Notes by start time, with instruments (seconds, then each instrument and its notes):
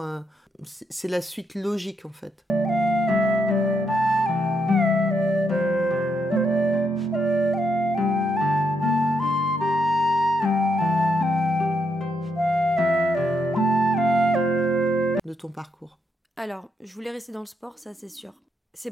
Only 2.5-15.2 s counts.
Already playing: harp D2 D3 F3 A3, flute D5
2.65 flute G5
2.69 flute F5
3.07 harp C2, flute E5
3.47 harp G2, flute E5
3.51 flute D5
3.87 harp C3, flute A5
4.26 harp E3, flute G5
4.68 harp G3, flute E5
5.11 flute D5
5.49 harp F2, flute C5
5.90 harp C3
6.30 harp A3, flute D5
6.37 flute C5
6.45 flute D5
6.73 harp C4
7.12 harp F4, flute D5 E5
7.54 flute G5
7.58 flute F5
7.95 harp G2, flute G5
8.37 flute A5
8.41 harp D3
8.78 harp A#3, flute A5
9.20 harp D4, flute C6
9.59 harp G4, flute A#5
10.40 harp G2, flute A5
10.45 flute G5
10.79 harp E3, flute A5
11.18 harp C4, flute A5
11.23 flute G5
11.60 harp G4
12.01 harp C5
12.37 flute F5
12.77 harp F2, flute E5
13.15 harp C3, flute D5
13.54 harp A3, flute A5 C6
13.94 harp C4, flute F5 G5
14.35 harp F4, flute C5
15.15 flute D5